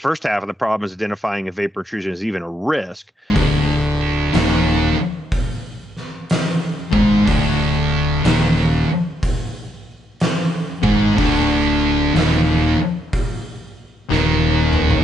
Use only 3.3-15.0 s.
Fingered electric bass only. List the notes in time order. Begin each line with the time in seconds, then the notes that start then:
3.36 D1
4.34 D#1
6.93 G#1
7.27 D1
8.24 D#1
10.84 G#1
11.19 D1
12.15 D#1
14.11 D#1